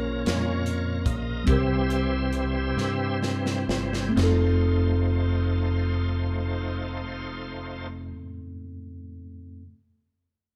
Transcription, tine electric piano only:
Already playing: A#2 A#3 C#4 F4 A#4 C#5
1.44 C3 G3 C4 E4
1.49 G4 A#4
1.58 C5
4.09 A3 C4
4.16 F2 D#4 F4
4.23 A4

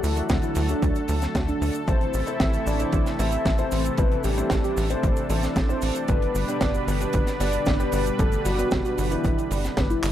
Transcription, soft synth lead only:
0.03 E4
0.43 E4
0.69 D4
1.48 D4
1.88 C5
2.27 E5
2.67 D5
3.19 E5
3.59 C5
3.98 B4
4.24 G4
4.64 G4
4.90 C5
5.69 C5
6.09 B4
6.48 D5
6.88 B4
7.40 D5
7.80 B4
8.19 A4
8.46 F#4
8.85 F#4
9.11 E4
9.90 E4

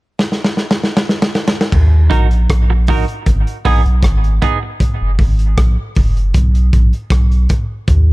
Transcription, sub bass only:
1.73 D#2
2.11 A#1
2.50 A#1
3.27 G#1
3.66 A#1
3.86 B1
4.03 G#1
5.02 F#1
5.20 G#1
5.58 A#1
5.97 F#1
6.35 B1
6.74 A#1
7.11 B1
7.88 D#2

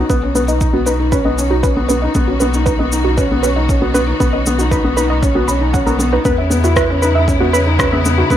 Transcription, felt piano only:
0.09 B3
0.23 C#4
0.35 B3
0.48 D#4
0.61 D#4
0.73 B3
0.86 D#4
1.00 D#4
1.12 C#4
1.25 B3
1.39 C#4
1.51 D#4
1.64 C#4
1.77 B3
1.90 B3
2.03 D#4
2.16 B3
2.29 C#4
2.42 B3
2.55 D#4
2.67 D#4
2.80 B3
2.93 D#4
3.06 D#4
3.18 C#4
3.32 B3
3.44 C#4
3.57 D#4
3.70 C#4
3.82 B3
3.95 B3
4.07 D#4
4.20 B3
4.33 C#4
4.47 B3
4.60 D#4
4.72 D#4
4.84 B3
4.97 D#4
5.10 D#4
5.22 C#4
5.35 B3
5.48 C#4
5.61 D#4
5.74 C#4
5.87 B3
5.99 B3
6.12 D#4
6.25 B3
6.38 C#4
6.50 B3
6.64 E4
6.77 E4
6.90 C#4
7.03 D#4
7.15 D#4
7.28 C#4
7.41 B3
7.54 C#4
7.67 D#4
7.80 C#4
7.93 B3
8.06 B3
8.19 D#4
8.32 B3

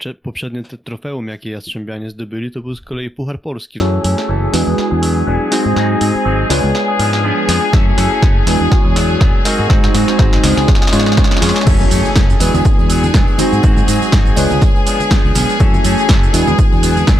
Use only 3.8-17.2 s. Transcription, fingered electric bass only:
3.80 F#2
4.04 F#2
4.29 F#1
4.54 E2
4.67 E2
4.78 muted fingered electric bass stroke
4.92 E2
5.27 E1
5.66 G#2
5.76 G#2
6.01 G#2
6.15 muted fingered electric bass stroke
6.26 G#1
6.50 C#2
6.64 C#2
6.99 G#2
7.49 F2
7.73 F#2
7.98 F#2
8.22 F#1
8.47 E2
8.61 E2
8.85 E2
9.21 E1
9.59 G#2
9.70 G#2
9.94 G#2
10.08 muted fingered electric bass stroke
10.19 G#1
10.44 C#2
10.57 C#2
10.93 G#2
11.42 F2
11.67 F#2
11.91 F#2
12.16 F#1
12.40 E2
12.54 E2
12.79 E2
13.14 E1
13.53 G#2
13.64 G#2
13.88 G#2
14.02 muted fingered electric bass stroke
14.13 G#1
14.37 C#2
14.51 C#2
15.25 C#2
15.36 B1
15.60 F#2
15.85 F#2
16.09 F#1
16.34 E2
16.48 E2
16.73 E2
17.08 E1

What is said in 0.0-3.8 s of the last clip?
poprzednie te trofeum, jakie Jastrzębianie zdobyli, to był z kolei Puchar Polski